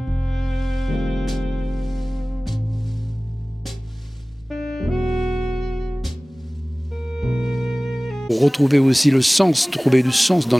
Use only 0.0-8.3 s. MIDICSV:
0, 0, Header, 1, 5, 480
1, 0, Start_track
1, 0, Tempo, 1195219
1, 29, Time_signature, 4, 2, 24, 8
1, 3329, End_track
2, 0, Start_track
2, 0, Title_t, "Alto saxophone"
2, 0, Program_c, 0, 65
2, 0, Note_on_c, 0, 60, 77
2, 1310, Note_off_c, 0, 60, 0
2, 1809, Note_on_c, 0, 62, 74
2, 1964, Note_on_c, 0, 66, 93
2, 1970, Note_off_c, 0, 62, 0
2, 2434, Note_off_c, 0, 66, 0
2, 2777, Note_on_c, 0, 70, 86
2, 3254, Note_on_c, 0, 68, 84
2, 3260, Note_off_c, 0, 70, 0
2, 3329, Note_off_c, 0, 68, 0
2, 3329, End_track
3, 0, Start_track
3, 0, Title_t, "Grand piano"
3, 0, Program_c, 1, 0
3, 0, Control_c, 1, 64, 127
3, 0, Note_on_c, 1, 65, 47
3, 34, Control_c, 1, 64, 0
3, 43, Note_off_c, 1, 65, 0
3, 99, Control_c, 1, 64, 127
3, 354, Note_on_c, 1, 51, 40
3, 356, Note_on_c, 1, 55, 37
3, 363, Note_on_c, 1, 57, 39
3, 368, Note_on_c, 1, 60, 37
3, 375, Note_on_c, 1, 65, 46
3, 1927, Note_on_c, 1, 54, 40
3, 1936, Note_on_c, 1, 56, 38
3, 1943, Note_off_c, 1, 51, 0
3, 1944, Note_off_c, 1, 55, 0
3, 1947, Note_off_c, 1, 57, 0
3, 1949, Note_on_c, 1, 59, 40
3, 1950, Note_off_c, 1, 60, 0
3, 1950, Control_c, 1, 64, 0
3, 1953, Note_off_c, 1, 65, 0
3, 1960, Note_on_c, 1, 61, 37
3, 1968, Note_on_c, 1, 66, 46
3, 2032, Control_c, 1, 64, 127
3, 2896, Note_off_c, 1, 56, 0
3, 2900, Note_off_c, 1, 59, 0
3, 2902, Note_on_c, 1, 56, 38
3, 2906, Note_on_c, 1, 59, 30
3, 2913, Note_on_c, 1, 64, 37
3, 3329, Note_off_c, 1, 54, 0
3, 3329, Note_off_c, 1, 56, 0
3, 3329, Note_off_c, 1, 59, 0
3, 3329, Note_off_c, 1, 61, 0
3, 3329, Note_off_c, 1, 64, 0
3, 3329, Note_off_c, 1, 66, 0
3, 3329, End_track
4, 0, Start_track
4, 0, Title_t, "Upright bass"
4, 0, Program_c, 2, 32
4, 29, Note_on_c, 2, 29, 65
4, 972, Note_off_c, 2, 29, 0
4, 986, Note_on_c, 2, 33, 68
4, 1928, Note_off_c, 2, 33, 0
4, 1940, Note_on_c, 2, 28, 65
4, 2407, Note_off_c, 2, 28, 0
4, 2424, Note_on_c, 2, 39, 68
4, 2889, Note_off_c, 2, 39, 0
4, 2901, Note_on_c, 2, 35, 69
4, 3329, Note_off_c, 2, 35, 0
4, 3329, End_track
5, 0, Start_track
5, 0, Title_t, "Drums"
5, 31, Note_on_c, 9, 25, 34
5, 511, Note_off_c, 9, 25, 0
5, 511, Note_on_c, 9, 25, 36
5, 511, Note_on_c, 9, 38, 37
5, 511, Note_on_c, 9, 44, 40
5, 552, Note_off_c, 9, 38, 0
5, 552, Note_off_c, 9, 44, 0
5, 990, Note_off_c, 9, 25, 0
5, 990, Note_on_c, 9, 25, 29
5, 990, Note_on_c, 9, 38, 26
5, 1030, Note_off_c, 9, 38, 0
5, 1467, Note_off_c, 9, 25, 0
5, 1467, Note_on_c, 9, 25, 34
5, 1467, Note_on_c, 9, 38, 40
5, 1467, Note_on_c, 9, 44, 49
5, 1508, Note_off_c, 9, 38, 0
5, 1508, Note_off_c, 9, 44, 0
5, 1947, Note_off_c, 9, 25, 0
5, 1947, Note_on_c, 9, 25, 36
5, 2425, Note_off_c, 9, 25, 0
5, 2425, Note_on_c, 9, 25, 26
5, 2425, Note_on_c, 9, 38, 36
5, 2425, Note_on_c, 9, 44, 49
5, 2465, Note_off_c, 9, 38, 0
5, 2465, Note_off_c, 9, 44, 0
5, 2904, Note_off_c, 9, 25, 0
5, 2904, Note_on_c, 9, 25, 33
5, 3329, Note_off_c, 9, 25, 0
5, 3329, End_track
0, 0, End_of_file